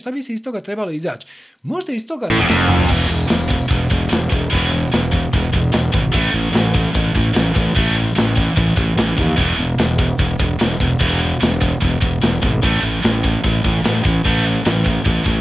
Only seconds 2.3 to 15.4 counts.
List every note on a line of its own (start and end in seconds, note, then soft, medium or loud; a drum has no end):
2.38 2.49 E1 medium
2.38 2.46 E2 loud
2.47 2.87 F1 medium
2.47 2.87 F2 medium
2.47 snare medium
2.68 mid tom loud
2.78 floor tom medium
2.87 3.05 E1 medium
2.87 3.07 E2 medium
2.87 3.08 B2 loud
2.87 3.08 E3 loud
2.87 kick loud
2.87 crash loud
3.08 3.25 E1 medium
3.08 3.27 E2 medium
3.08 3.28 B2 medium
3.08 open hi-hat medium
3.29 3.61 E1 medium
3.29 3.48 E2 medium
3.29 3.48 B2 medium
3.29 snare loud
3.29 open hi-hat medium
3.49 3.67 E2 medium
3.49 3.68 B2 medium
3.49 kick medium
3.49 open hi-hat soft
3.68 3.86 E1 medium
3.68 3.88 E2 medium
3.68 3.88 B2 medium
3.68 kick loud
3.68 open hi-hat medium
3.90 4.07 E1 medium
3.90 4.08 E2 medium
3.90 4.08 B2 medium
3.90 kick medium
3.90 open hi-hat medium
4.09 4.27 E1 medium
4.09 4.28 E2 medium
4.09 4.29 B2 medium
4.09 snare loud
4.09 open hi-hat medium
4.29 4.47 E1 medium
4.29 4.49 E2 medium
4.29 4.49 B2 medium
4.29 kick loud
4.29 open hi-hat medium
4.50 4.84 E1 medium
4.50 4.69 E2 medium
4.50 4.69 B2 medium
4.50 4.70 E3 medium
4.50 kick loud
4.50 open hi-hat medium
4.70 4.89 E2 medium
4.70 4.89 B2 medium
4.70 open hi-hat medium
4.92 5.24 E1 medium
4.92 5.10 E2 medium
4.92 5.10 B2 medium
4.92 snare loud
4.92 open hi-hat medium
5.11 5.30 E2 medium
5.11 5.30 B2 medium
5.11 kick medium
5.11 open hi-hat medium
5.33 5.49 E1 medium
5.33 5.51 E2 medium
5.33 5.51 B2 medium
5.33 kick loud
5.33 open hi-hat medium
5.53 5.69 E1 loud
5.53 5.71 E2 medium
5.53 5.71 B2 medium
5.53 kick medium
5.53 open hi-hat medium
5.72 5.89 E1 medium
5.72 5.91 E2 medium
5.72 5.91 B2 medium
5.72 snare loud
5.72 open hi-hat medium
5.92 6.09 G#1 medium
5.92 6.11 E2 medium
5.92 6.11 B2 medium
5.92 kick loud
5.92 open hi-hat medium
6.12 6.30 A1 medium
6.12 6.30 A2 medium
6.12 6.31 E3 loud
6.12 6.32 A3 loud
6.12 kick loud
6.12 open hi-hat medium
6.32 6.50 A1 medium
6.32 6.51 A2 medium
6.32 6.51 E3 medium
6.32 open hi-hat medium
6.53 6.85 A1 medium
6.53 6.72 A2 medium
6.53 6.72 E3 medium
6.53 snare loud
6.53 open hi-hat medium
6.74 6.92 A2 medium
6.74 6.93 E3 medium
6.74 kick medium
6.74 open hi-hat medium
6.94 7.11 A1 medium
6.94 7.13 A2 medium
6.94 7.13 E3 medium
6.94 kick medium
6.94 open hi-hat medium
7.15 7.31 A1 medium
7.15 7.33 A2 medium
7.15 7.33 E3 medium
7.15 kick medium
7.15 open hi-hat soft
7.34 7.51 A1 medium
7.34 7.53 A2 medium
7.34 7.53 E3 medium
7.34 snare loud
7.34 open hi-hat medium
7.55 7.71 A1 medium
7.55 7.73 A2 medium
7.55 7.74 E3 medium
7.55 kick loud
7.55 open hi-hat medium
7.75 8.08 A1 medium
7.75 7.94 A2 medium
7.75 7.95 E3 medium
7.75 7.95 A3 loud
7.75 kick medium
7.75 open hi-hat medium
7.96 8.14 A2 medium
7.96 8.14 E3 medium
7.96 open hi-hat medium
8.15 8.48 A1 medium
8.15 8.34 A2 medium
8.15 8.34 E3 medium
8.15 snare loud
8.15 open hi-hat medium
8.36 8.54 A2 medium
8.36 8.55 E3 medium
8.36 kick medium
8.36 open hi-hat medium
8.56 8.72 A1 medium
8.56 8.75 A2 medium
8.56 8.75 E3 medium
8.56 kick loud
8.56 open hi-hat medium
8.76 8.93 A1 medium
8.76 8.95 A2 medium
8.76 8.95 E3 medium
8.76 kick medium
8.76 open hi-hat medium
8.96 9.12 A1 medium
8.96 9.16 A2 medium
8.96 9.16 E3 medium
8.96 snare loud
8.96 open hi-hat medium
9.17 9.34 D#2 medium
9.17 9.35 A2 medium
9.17 9.35 E3 medium
9.17 kick medium
9.17 open hi-hat medium
9.36 9.54 E1 medium
9.36 9.56 E2 medium
9.36 9.56 B2 medium
9.36 9.56 E3 loud
9.36 kick loud
9.36 open hi-hat medium
9.58 9.74 E1 medium
9.58 9.76 E2 medium
9.58 9.76 B2 medium
9.58 open hi-hat medium
9.78 10.10 E1 medium
9.78 9.97 E2 medium
9.78 9.97 B2 medium
9.78 snare loud
9.78 open hi-hat medium
9.98 10.17 E2 medium
9.98 10.17 B2 medium
9.98 kick medium
9.98 open hi-hat soft
10.18 10.35 E1 medium
10.18 10.37 E2 medium
10.18 10.38 B2 medium
10.18 kick loud
10.18 open hi-hat medium
10.39 10.55 E1 medium
10.39 10.58 E2 medium
10.39 10.58 B2 medium
10.39 kick medium
10.39 open hi-hat medium
10.59 10.76 E1 medium
10.59 10.78 E2 medium
10.59 10.78 B2 medium
10.59 snare loud
10.59 open hi-hat medium
10.80 10.96 E1 medium
10.80 10.98 E2 medium
10.80 10.99 B2 medium
10.80 kick medium
10.80 open hi-hat medium
10.99 11.32 E1 medium
10.99 11.19 E2 medium
10.99 11.19 B2 medium
10.99 11.20 E3 loud
10.99 kick loud
10.99 open hi-hat medium
11.21 11.39 E2 medium
11.21 11.39 B2 medium
11.21 open hi-hat medium
11.41 11.73 E1 medium
11.41 11.59 E2 medium
11.41 11.59 B2 medium
11.41 snare loud
11.41 open hi-hat medium
11.61 11.79 E2 medium
11.61 11.80 B2 medium
11.61 kick medium
11.61 open hi-hat medium
11.81 11.97 E1 medium
11.81 11.99 E2 medium
11.81 11.99 B2 medium
11.81 kick loud
11.81 open hi-hat medium
12.01 12.17 E1 medium
12.01 12.19 E2 medium
12.01 12.20 B2 medium
12.01 kick medium
12.01 open hi-hat medium
12.22 12.38 E1 medium
12.22 12.40 E2 medium
12.22 12.40 B2 medium
12.22 snare loud
12.22 open hi-hat medium
12.42 12.58 G#1 medium
12.42 12.60 E2 medium
12.42 12.60 B2 medium
12.42 kick medium
12.42 open hi-hat medium
12.62 12.79 A1 medium
12.62 12.81 A2 medium
12.62 12.82 E3 medium
12.62 12.82 A3 medium
12.62 kick loud
12.62 open hi-hat medium
12.82 12.98 A1 medium
12.82 13.01 A2 medium
12.82 13.01 E3 medium
12.82 open hi-hat medium
13.03 13.35 A1 medium
13.03 13.21 A2 medium
13.03 13.21 E3 medium
13.03 snare loud
13.03 open hi-hat medium
13.24 13.42 A2 medium
13.24 13.42 E3 medium
13.24 kick medium
13.24 open hi-hat soft
13.44 13.60 A1 medium
13.44 13.62 A2 medium
13.44 13.62 E3 medium
13.44 kick loud
13.44 open hi-hat medium
13.64 13.80 A1 loud
13.64 13.82 A2 medium
13.64 13.83 E3 medium
13.64 kick medium
13.64 open hi-hat soft
13.84 14.01 A1 medium
13.84 14.02 A2 medium
13.84 14.02 E3 medium
13.84 snare medium
13.84 open hi-hat medium
14.03 14.20 A1 medium
14.03 14.22 A2 medium
14.03 14.22 E3 medium
14.03 kick medium
14.03 open hi-hat medium
14.24 14.57 A1 medium
14.24 14.44 A2 medium
14.24 14.44 E3 medium
14.24 14.44 A3 medium
14.24 kick loud
14.24 open hi-hat medium
14.45 14.63 A2 medium
14.45 14.64 E3 medium
14.45 open hi-hat medium
14.65 14.97 A1 medium
14.65 14.83 A2 medium
14.65 14.84 E3 medium
14.65 snare loud
14.65 open hi-hat medium
14.85 15.03 A2 medium
14.85 15.04 E3 medium
14.85 kick medium
14.85 open hi-hat medium
15.05 15.22 A1 medium
15.05 15.23 A2 medium
15.05 15.24 E3 medium
15.05 kick loud
15.05 open hi-hat medium
15.25 15.40 A1 medium
15.25 15.40 A2 medium
15.25 15.40 E3 medium
15.25 kick medium
15.25 open hi-hat medium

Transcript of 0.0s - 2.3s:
šta bi se iz toga trebalo izaći. Možda iz toga